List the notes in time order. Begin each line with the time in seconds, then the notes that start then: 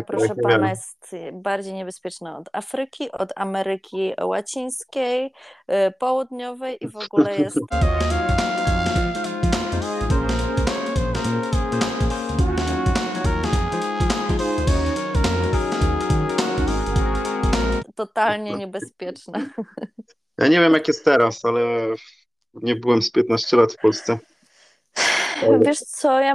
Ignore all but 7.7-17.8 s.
Already playing: A#3 C4 C#4 G#4 C5 F5
7.72 D2, closed hi-hat
7.81 D#2 F4 F#4 C#5 D#5, kick, closed hi-hat
8.00 snare, closed hi-hat
8.10 F#3 D#4 F4 F#4 C#5 F5, closed hi-hat
8.29 F#2, kick, closed hi-hat
8.39 snare, clap, closed hi-hat
8.57 F#3 D#4 F4 C5, closed hi-hat
8.65 F2 C#5, kick, closed hi-hat
8.86 snare, closed hi-hat
8.96 F3, kick, closed hi-hat
9.15 G#3 D#4 F4 C5, closed hi-hat
9.24 F3 F4, closed hi-hat
9.43 F3, kick, closed hi-hat
9.53 F2, snare, clap, closed hi-hat
9.72 F2 G#3 D#4 F4 C5, closed hi-hat
9.81 F4 G#4 D#5, open hi-hat
10.01 A1, closed hi-hat
10.10 A#1 A#3 C#4 G#4 A#4 C5, kick, closed hi-hat
10.29 snare, closed hi-hat
10.39 C#4 G#4 C5, closed hi-hat
10.57 C#2, kick, closed hi-hat
10.67 A#3 C#4 G#4 C5 C#5, snare, clap, closed hi-hat
10.86 closed hi-hat
10.96 A#1 C5, kick, closed hi-hat
11.15 A#3 C#4 G#4 A#4 C5, snare, closed hi-hat
11.24 A#2, closed hi-hat
11.43 closed hi-hat
11.53 A#2 G#4, kick, closed hi-hat
11.72 A#2 A#3 C#4 G#4 C5, closed hi-hat
11.81 A#1, snare, clap, closed hi-hat
12.01 A#1, kick, closed hi-hat
12.10 A#3 C#4 G#4 C5, open hi-hat
12.29 D2, closed hi-hat
12.38 D#2 C#4 F4 F#4, kick, closed hi-hat
12.58 snare, closed hi-hat
12.67 F#3 C#4 D#4 F4 F#4 C#5 F5, closed hi-hat
12.86 F2, kick, closed hi-hat
12.96 snare, clap, closed hi-hat
13.15 F3 D#4 F4 C#5, closed hi-hat
13.21 D#2 F#3, kick, closed hi-hat
13.25 A#4
13.43 G#4, snare, closed hi-hat
13.53 F2, kick, closed hi-hat
13.72 F3 G#3 D#4 F4 C5, closed hi-hat
13.82 closed hi-hat
14.00 F3, kick, closed hi-hat
14.10 snare, clap, closed hi-hat
14.29 F3 G#3 D#4 F4 G#4, kick, closed hi-hat
14.38 D#4 F4 G#4 C5, open hi-hat
14.58 D2, closed hi-hat
14.67 D#2 D#3 C#4 D#4 F#4 C#5, kick, closed hi-hat, crash
14.86 closed hi-hat
14.96 F#3 C#4 D#4 A#4, closed hi-hat
15.15 C#2 A#4, kick, closed hi-hat
15.24 F2, snare, clap, closed hi-hat
15.43 F#3 C#4 D#4 A#4, closed hi-hat
15.53 F#3 C#4 D#4 G#4 A#4, kick, open hi-hat
15.72 snare, closed hi-hat
15.81 D#2, kick, closed hi-hat
16.00 F#3 C#4 D#4 A#4, closed hi-hat
16.10 D#3, kick, closed hi-hat
16.29 F#3 C#4 D#4 A#4, closed hi-hat
16.39 F#4, snare, clap, closed hi-hat
16.57 D#2 C#4 D#4 F#4, kick, closed hi-hat
16.67 G#1 G#3 C4 F#4 G#4 A#4, open hi-hat
16.86 G1 C4 F#4 A#4, closed hi-hat
16.96 G#1 C4 F#4 A#4, kick, closed hi-hat
17.15 closed hi-hat
17.25 G#3 C4 F#4 A#4, closed hi-hat
17.43 F#1, kick, closed hi-hat
17.53 A#1 A#4, snare, clap, closed hi-hat
17.72 closed hi-hat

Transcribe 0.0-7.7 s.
proszę pana, jest bardziej niebezpieczna od Afryki, od Ameryki Łacińskiej, y, Południowej i w ogóle jest